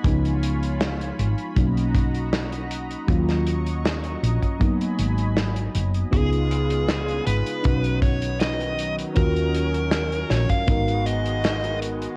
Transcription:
Already playing: G#5 B5
0.04 C#2 F3 G#3 B3 D#4 F4 C#5, kick, closed hi-hat
0.25 closed hi-hat
0.43 closed hi-hat
0.63 closed hi-hat
0.81 snare, closed hi-hat
1.01 closed hi-hat
1.19 G#1, closed hi-hat
1.38 closed hi-hat
1.55 B1 F#3 A#3 C#4 D#4 F#4 D#5 A#5, kick, closed hi-hat
1.77 closed hi-hat
1.95 kick, closed hi-hat
2.15 closed hi-hat
2.33 snare, closed hi-hat
2.52 closed hi-hat
2.71 closed hi-hat
2.91 closed hi-hat
3.07 D#2 F#3 A#3 C#4 F4 C#6, kick, closed hi-hat
3.29 snare, closed hi-hat
3.47 closed hi-hat
3.67 closed hi-hat
3.85 snare, closed hi-hat
4.04 closed hi-hat
4.23 A#1, closed hi-hat
4.42 kick, closed hi-hat
4.59 F#3 A#3 B3 D#4 G#5 B5, kick, closed hi-hat
4.81 closed hi-hat
4.99 G#1, closed hi-hat
5.18 closed hi-hat
5.37 snare, closed hi-hat
5.56 closed hi-hat
5.75 F#1, closed hi-hat
5.94 closed hi-hat
6.11 C#2 C#3 G#3 B3 D#4 F4 G#4, kick, closed hi-hat
6.33 closed hi-hat
6.51 closed hi-hat
6.70 closed hi-hat
6.88 snare, closed hi-hat
7.08 closed hi-hat
7.26 G#1 B4, closed hi-hat
7.46 closed hi-hat
7.63 B1 D#3 F#3 C#4 D#4 F#4 B4, kick, closed hi-hat
7.84 closed hi-hat
8.02 C#5, kick, closed hi-hat
8.22 closed hi-hat
8.40 D#5, snare, closed hi-hat
8.60 closed hi-hat
8.79 closed hi-hat
8.99 closed hi-hat
9.15 D#2 C#4 F4 F#4 A#4, kick, closed hi-hat
9.36 closed hi-hat
9.55 closed hi-hat
9.75 closed hi-hat
9.92 snare, closed hi-hat
10.12 closed hi-hat
10.30 A#1 C#5, snare, closed hi-hat
10.49 F5, kick, closed hi-hat
10.67 G#1 D#3 G#3 B3 D#4 F#4 A#4, kick, closed hi-hat
10.88 closed hi-hat
11.06 D#5, closed hi-hat
11.26 closed hi-hat
11.44 snare, closed hi-hat
11.64 closed hi-hat
11.82 closed hi-hat
12.02 closed hi-hat

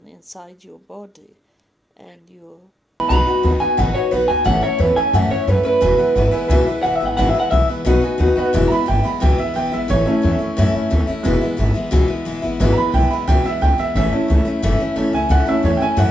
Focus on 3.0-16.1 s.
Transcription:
Already playing: G#3
3.08 B1 B2 F#3 B3 D#4 B4 D#5 F#5 B5
3.12 F#4
3.26 B3 D#4 F#4 B4 D#5 F#5, muted upright bass stroke
3.43 D#2 F#3 B3 D#4 F#4 B4 D#5 F#5
3.60 B3 D#4 F#4 B4 D#5 G#5, muted upright bass stroke
3.77 A1 B2 F#3 B3 D#4 F#4 B4 D#5 F#5
3.94 B3 D#4 F#4 B4 C#5 D#5 F#5, muted upright bass stroke
4.11 B1 F#3 B3 D#4 F#4 B4 D#5 F#5
4.28 D#2 B3 D#4 F#4 B4 D#5 G#5 A5
4.44 A1 A2 E3 A3 C#4 E4 C#5 E5 F#5 A5
4.61 A3 C#4 E4 C#5 E5 A5, muted upright bass stroke
4.79 E2 E3 A3 C#4 E4 B4 C#5 E5 B5
4.96 A3 C#4 E4 C#5 E5 G#5 A5, muted upright bass stroke
5.13 F#2 A2 E3 A3 C#4 E4 C#5 E5 F#5 A5
5.30 A3 C#4 E4 C#5 E5 F#5, muted upright bass stroke
5.47 F#2 E3 A3 C#4 E4 B4 C#5 E5 F#5
5.63 A3 C#4 E4 B4 C#5 E5 B5, muted upright bass stroke
5.81 E1 E2 B2 E3 G#3 B3 E4 B4 E5 G#5
5.98 E3 G#3 B3 E4 B4 E5 F#5, muted upright bass stroke
6.15 G#1 E3 G#3 B3 E4 B4 E5 F#5
6.31 E3 G#3 B3 E4 B4 E5 G#5, muted upright bass stroke
6.48 C#2 E2 B2 E3 G#3 B3 E4 B4 E5 G#5
6.66 E3 G#3 B3 E4 B4 E5 B5
6.82 E1 E3 G#3 B3 E4 B4 E5 F#5 G#5
6.95 E5
7.00 G#1 E3 G#3 B3 E4 B4 E5 G#5
7.05 F#5
7.17 G#1 E2 B2 E3 G#3 B3 E4 B4 E5 F#5 G#5
7.29 E5
7.33 E3 G#3 B3 E4 B4 E5 G#5
7.40 F#5
7.51 B1 E3 G#3 B3 E4 B4 E5 G#5
7.68 E3 G#3 B3 E4 B4 E5 B5, muted upright bass stroke
7.85 B1 B2 F#3 B3 D#4 F#4 B4 D#5 F#5
8.01 B3 D#4 F#4 B4 D#5 G#5, muted upright bass stroke
8.18 D#2 F#3 B3 D#4 F#4 B4 D#5 F#5
8.36 B3 D#4 F#4 B4 D#5 F#5, muted upright bass stroke
8.53 E1 E2 B2 E3 G#3 B3 E4
8.68 G#3 B3 E4 A#5
8.72 E3 B5, muted upright bass stroke
8.86 G#1 E3 G#3 B3 E4 G5
9.03 E3 G#3 B3 E4 B5
9.20 C#2 E2 B2 E3 G#3 B3 E4 G5
9.38 E3 G#3 B3 E4 E5, muted upright bass stroke
9.54 E1 E3 G#3 B3 E4 G5
9.71 G#1 E3 G#3 B3 E4 E5
9.88 A1 A2 E3 A3 C#4 E4 C#5
10.06 A3 C#4 E4, muted upright bass stroke
10.22 E2 E3 A3 C#4 E4
10.39 A3 C#4 E4, muted upright bass stroke
10.57 F#2 A2 E3 A3 C#4 E4
10.73 A3 C#4 E4, muted upright bass stroke
10.90 D#2 E3 A3 C#4 E4
11.07 A3 C#4 E4, muted upright bass stroke
11.23 E1 E2 B2 E3 G#3 B3 E4
11.41 E3 G#3 B3 E4, muted upright bass stroke
11.57 G#1 E3 G#3 B3 E4
11.74 E3 G#3 B3 E4, muted upright bass stroke
11.91 C#2 E2 B2 E3 G#3 B3 E4
12.08 E3 G#3 B3 E4
12.25 E1 E3 G#3 B3 E4
12.42 G#1 E3 G#3 B3 E4
12.60 G#1 E2 B2 E3 G#3 B3 E4
12.73 B3 E4 A#5
12.78 E3 G#3 B5
12.92 B1 E3 G#3 B3 E4 G5
13.11 E3 G#3 B3 E4 B5
13.27 C#2 E2 B2 E3 G#3 B3 E4 G5
13.44 E3 G#3 B3 E4 E5
13.61 C#2 E3 G#3 B3 E4 G5
13.78 E3 G#3 B3 E4 E5, muted upright bass stroke
13.95 A1 A2 E3 A3 C#4 E4 E5
14.12 A3 C#4 E4, muted upright bass stroke
14.28 C#2 E3 A3 C#4 E4
14.45 A3 C#4 E4, muted upright bass stroke
14.63 F#1 A2 E3 A3 C#4 E4
14.78 A3 C#4 E4
14.96 A1 E3 A3 C#4 E4
15.13 C#2 A3 C#4 E4 G#5
15.29 C#2 A2 E3 A3 C#4 E4 F#5
15.46 A3 C#4 E4 E5
15.63 E2 E3 A3 C#4 E4 C#5
15.77 E4 G5, muted upright bass stroke
15.82 A3 C#4 G#5
15.97 F#2 A2 E3 A3 C#4 E4 F#5

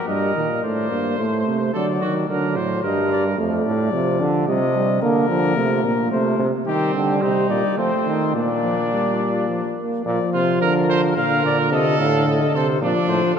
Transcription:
0.08 G2 G3 A#4 D#5
0.35 A#2 D#3
0.63 A2 A3 C5 D5
0.91 G2 A#3
1.18 A2 A3 C5
1.46 C3
1.73 D3 F#3 A4 D5
2.01 D#3 F#4
2.29 D3 F#3 A#4 D5
2.56 A2 C5
2.83 G2 G3 A#4 D#5
3.12 D5
3.38 F2 A3 D5
3.65 A2
3.93 C3 F3
4.20 D3
4.47 C3 G3 D#5
4.75 G3
5.02 D3 A#3 A#4
5.29 D3 F3
5.56 C3 A3
5.84 A#2 A#3
6.11 C3 A3 C5
6.39 C3
6.66 D#3 G3 C4 G4
6.94 D3 G4
7.22 C3 D#4 C5
7.50 A#2 D5
7.78 F3 A3 C4 C5
8.06 D#3
8.35 A#2 A#3 D4 D5
8.63 F3
8.92 G3
9.49 F3
9.77 A#3
10.05 A#2 F3 D5
10.33 C3 F4 C5
10.61 D3 A#4
10.89 C5
11.16 A#2 D3 A#4 F5
11.44 A#2 D5
11.72 C3 A4 D#5
11.99 A2 F5
12.27 A2 D#5
12.54 C3 A4 C5
12.81 A#2 F3 D4 D5
13.08 A2 C5
13.35 F3 A4

